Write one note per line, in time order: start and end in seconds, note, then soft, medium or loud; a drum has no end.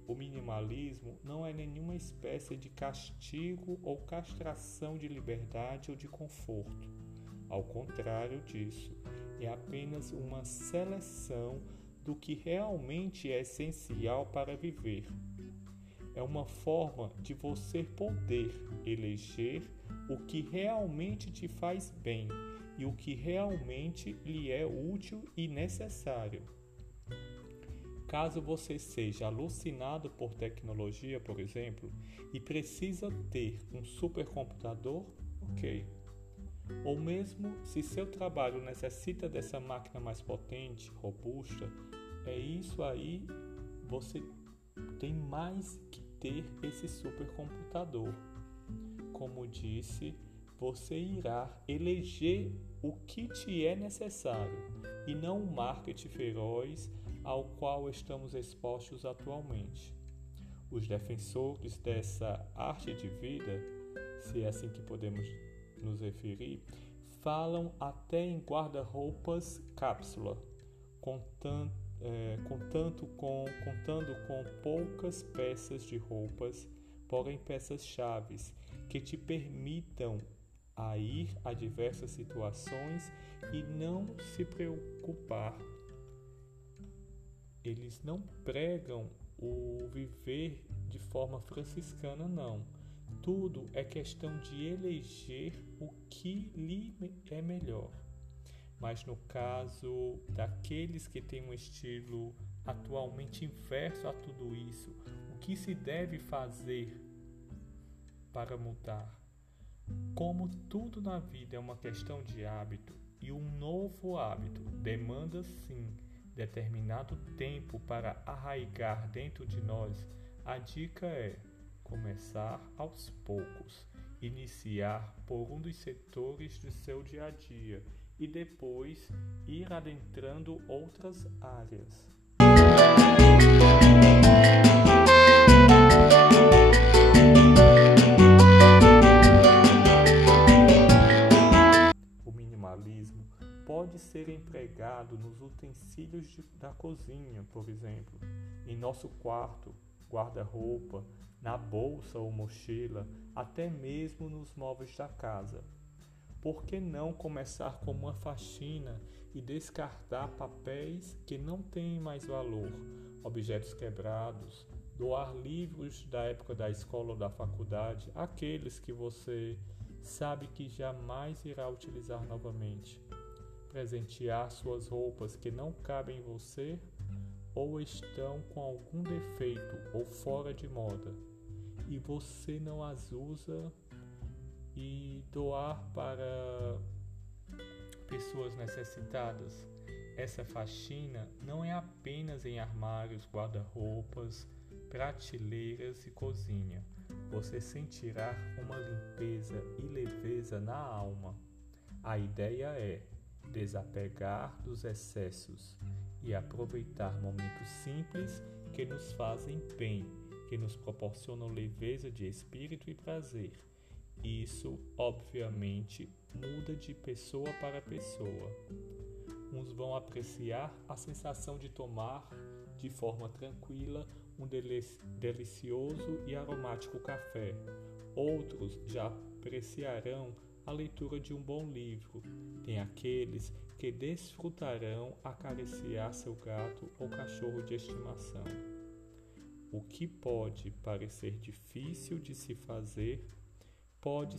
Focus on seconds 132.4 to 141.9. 132.40 132.54 B1 loud
132.40 132.55 D3 soft
132.40 132.56 B3 soft
132.40 132.56 D4 medium
132.40 132.56 F#4 medium
132.40 132.76 G#4 medium
132.40 132.77 G#4 medium
132.56 132.65 E2 medium
132.56 132.97 B2 medium
132.56 132.96 D3 medium
132.56 132.97 G#3 medium
132.56 132.98 B3 medium
132.56 132.98 E4 medium
132.56 high conga soft
132.56 long guiro medium
132.56 claves medium
132.56 maracas medium
132.66 133.16 E3 medium
132.77 133.18 D4 medium
132.77 132.97 E4 medium
132.77 high conga soft
132.77 maracas medium
132.97 133.18 D3 soft
132.97 133.18 G#3 medium
132.97 133.18 B3 medium
132.97 133.17 E4 medium
132.97 133.40 G#4 loud
132.97 high conga medium
132.97 short guiro medium
132.97 maracas medium
133.18 133.78 B1 loud
133.18 133.39 D3 medium
133.18 133.39 G#3 medium
133.18 133.39 B3 medium
133.18 133.39 E4 medium
133.18 133.59 G#4 medium
133.18 high conga soft
133.18 short guiro medium
133.18 maracas soft
133.39 133.59 F#4 medium
133.39 muted steel-string acoustic guitar stroke medium
133.39 high conga soft
133.39 long guiro medium
133.39 claves medium
133.39 maracas medium
133.60 133.80 D3 medium
133.60 133.80 G#3 medium
133.60 133.81 B3 medium
133.60 133.80 E4 medium
133.60 134.44 E4 medium
133.60 134.01 B4 medium
133.60 high conga soft
133.81 134.21 B1 medium
133.81 134.22 D3 medium
133.81 134.22 G#3 medium
133.81 134.23 B3 medium
133.81 134.23 E4 medium
133.81 high conga medium
133.81 short guiro medium
133.81 claves medium
133.81 maracas medium
134.02 134.22 C5 medium
134.02 high conga medium
134.02 short guiro medium
134.02 maracas soft
134.22 134.32 A1 loud
134.22 134.63 E3 medium
134.22 134.64 A3 medium
134.22 134.63 C4 medium
134.22 134.64 C4 medium
134.22 134.64 E4 medium
134.22 high conga soft
134.22 long guiro medium
134.22 maracas medium
134.33 134.82 A2 medium
134.44 high conga soft
134.44 claves medium
134.44 maracas medium
134.64 134.84 E3 medium
134.64 134.85 A3 medium
134.64 134.84 C4 medium
134.64 135.05 E4 medium
134.64 134.84 E4 medium
134.64 high conga medium
134.64 short guiro medium
134.64 maracas medium
134.85 135.45 E2 loud
134.85 135.05 A3 medium
134.85 135.05 C4 medium
134.85 135.05 E4 medium
134.85 135.06 G4 medium
134.85 high conga soft
134.85 short guiro medium
134.85 maracas soft
135.06 135.27 A4 medium
135.06 135.50 C5 loud
135.06 muted steel-string acoustic guitar stroke medium
135.06 high conga soft
135.06 long guiro medium
135.06 maracas medium
135.27 135.47 A3 medium
135.27 135.47 C4 medium
135.27 135.47 E4 medium
135.27 135.68 C5 medium
135.27 high conga soft
135.27 claves medium
135.47 135.87 C2 loud
135.47 135.89 E3 soft
135.47 135.89 A3 soft
135.47 135.89 C4 soft
135.47 135.89 E4 medium
135.47 135.68 B4 medium
135.47 high conga medium
135.47 short guiro medium
135.47 maracas medium
135.68 136.09 F#4 medium
135.68 136.07 A4 medium
135.68 high conga medium
135.68 short guiro medium
135.68 maracas soft
135.89 135.99 D2 loud
135.89 136.30 D3 medium
135.89 136.31 A3 medium
135.89 136.31 D4 medium
135.89 136.31 F#4 medium
135.89 high conga soft
135.89 long guiro medium
135.89 claves medium
135.89 maracas medium
135.99 136.49 D3 medium
136.10 136.51 D4 medium
136.10 136.30 F#4 medium
136.10 high conga soft
136.10 maracas medium
136.31 136.51 D3 soft
136.31 136.51 A3 soft
136.31 136.52 D4 soft
136.31 136.51 F#4 medium
136.31 136.73 A4 loud
136.31 high conga medium
136.31 short guiro medium
136.31 maracas medium
136.51 137.11 A1 medium
136.51 136.72 A3 medium
136.51 136.72 D4 medium
136.51 136.92 F#4 medium
136.51 136.72 F#4 medium
136.51 high conga soft
136.51 short guiro medium
136.51 maracas soft
136.73 137.14 B4 medium
136.73 muted steel-string acoustic guitar stroke medium
136.73 high conga soft
136.73 long guiro medium
136.73 claves medium
136.73 maracas medium
136.94 137.14 A3 medium
136.94 137.14 D4 medium
136.94 137.14 F#4 medium
136.94 137.34 A4 medium
136.94 high conga soft
136.94 maracas medium
137.14 137.54 D2 loud
137.14 137.55 D3 soft
137.14 137.56 A3 soft
137.14 137.56 D4 medium
137.14 137.56 F#4 soft
137.14 137.98 A4 medium
137.14 high conga medium
137.14 short guiro medium
137.14 claves medium
137.14 maracas medium
137.35 137.55 D5 medium
137.35 high conga medium
137.35 short guiro medium
137.35 maracas soft
137.55 137.65 B1 loud
137.55 137.97 B2 medium
137.55 137.96 D3 medium
137.55 137.97 B3 medium
137.55 137.97 D4 medium
137.55 137.98 F#4 medium
137.55 high conga soft
137.55 long guiro medium
137.55 maracas medium
137.66 138.16 B2 medium
137.76 high conga soft
137.76 claves medium
137.97 138.18 D3 medium
137.97 138.17 B3 medium
137.97 138.17 D4 medium
137.97 138.38 F#4 medium
137.97 138.16 F#4 medium
137.97 high conga medium
137.97 short guiro medium
137.97 maracas medium
138.18 138.78 F#2 loud
138.18 138.39 D3 medium
138.18 138.39 B3 medium
138.18 138.38 D4 medium
138.18 138.38 F#4 medium
138.18 138.42 F#4 medium
138.18 high conga soft
138.18 short guiro medium
138.18 maracas soft
138.39 138.60 B4 medium
138.39 138.81 B4 loud
138.39 muted steel-string acoustic guitar stroke medium
138.39 high conga soft
138.39 long guiro medium
138.39 maracas medium
138.60 138.79 D3 medium
138.60 138.80 B3 medium
138.60 138.80 D4 medium
138.60 138.80 F#4 medium
138.60 139.01 D5 medium
138.60 high conga soft
138.60 claves medium
138.60 maracas medium
138.80 139.20 A1 loud
138.80 139.22 D3 medium
138.80 139.22 B3 soft
138.80 139.22 D4 medium
138.80 139.22 F#4 medium
138.80 139.01 A4 medium
138.80 high conga medium
138.80 short guiro medium
138.80 maracas medium
139.02 139.41 G4 medium
139.02 high conga medium
139.02 short guiro medium
139.02 maracas soft
139.22 139.32 G1 medium
139.22 139.63 B2 medium
139.22 139.63 D3 medium
139.22 139.63 G3 medium
139.22 139.64 B3 medium
139.22 139.64 G4 medium
139.22 high conga soft
139.22 long guiro medium
139.22 claves medium
139.22 maracas medium
139.33 139.82 G2 medium
139.43 139.84 D4 medium
139.43 139.63 F#4 medium
139.43 high conga soft
139.64 139.84 D3 soft
139.64 139.85 G3 medium
139.64 139.84 B3 medium
139.64 140.06 G4 medium
139.64 139.84 G4 medium
139.64 high conga medium
139.64 short guiro medium
139.64 maracas medium
139.85 140.44 D2 medium
139.85 140.05 D3 medium
139.85 140.05 G3 medium
139.85 140.05 B3 medium
139.85 140.05 G4 medium
139.85 140.26 G4 medium
139.85 high conga soft
139.85 short guiro medium
139.85 maracas soft
140.06 140.45 A4 medium
140.06 muted steel-string acoustic guitar stroke medium
140.06 high conga soft
140.06 long guiro medium
140.06 claves medium
140.06 maracas medium
140.27 140.46 D3 medium
140.27 140.47 G3 medium
140.27 140.47 B3 medium
140.27 140.47 G4 medium
140.27 140.67 B4 medium
140.27 high conga soft
140.27 maracas medium
140.47 140.87 G#1 medium
140.47 140.88 D3 medium
140.47 140.89 G3 soft
140.47 140.89 B3 medium
140.47 141.31 G4 medium
140.47 140.89 G4 medium
140.47 high conga medium
140.47 short guiro medium
140.47 claves medium
140.47 maracas medium
140.68 140.89 C#5 medium
140.68 high conga medium
140.68 short guiro medium
140.68 maracas soft
140.89 140.99 A1 loud
140.89 141.29 E3 medium
140.89 141.30 A3 medium
140.89 141.30 C#4 medium
140.89 141.31 E4 medium
140.89 high conga soft
140.89 long guiro medium
140.89 maracas medium
141.10 high conga soft
141.10 claves medium
141.30 141.51 E3 soft
141.30 141.51 A3 medium
141.30 141.51 C#4 medium
141.30 141.71 E4 medium
141.30 141.50 E4 medium
141.30 high conga medium
141.30 short guiro medium
141.30 maracas medium
141.51 141.92 E2 loud
141.51 141.71 A3 medium
141.51 141.71 C#4 medium
141.51 141.72 E4 medium
141.51 141.91 E4 medium
141.51 high conga soft
141.51 short guiro medium
141.51 maracas soft
141.72 141.92 A4 medium
141.72 muted steel-string acoustic guitar stroke medium
141.72 high conga soft
141.72 long guiro medium
141.72 maracas medium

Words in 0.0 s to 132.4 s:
o minimalismo não é nenhuma espécie de castigo ou castração de liberdade ou de conforto. Ao contrário disso, é apenas uma seleção do que realmente é essencial para viver. É uma forma de você poder eleger o que realmente te faz bem e o que realmente lhe é útil e necessário. Caso você seja alucinado por tecnologia, por exemplo, e precisa ter um supercomputador, ok. Ou mesmo se seu trabalho necessita dessa máquina mais potente, robusta, é isso aí, você tem mais que ter esse supercomputador. Como disse, você irá eleger o que te é necessário e não o marketing feroz ao qual estamos expostos atualmente. Os defensores dessa arte de vida, se é assim que podemos nos referir, falam até em guarda-roupas cápsula, contando, é, contando, com, contando com poucas peças de roupas, porém peças chaves que te permitam a ir a diversas situações e não se preocupar eles não pregam o viver de forma franciscana, não. Tudo é questão de eleger o que lhe é melhor. Mas no caso daqueles que têm um estilo atualmente inverso a tudo isso, o que se deve fazer para mudar? Como tudo na vida é uma questão de hábito e um novo hábito demanda sim determinado tempo para arraigar dentro de nós, a dica é começar aos poucos, iniciar por um dos setores do seu dia a dia e depois ir adentrando outras áreas.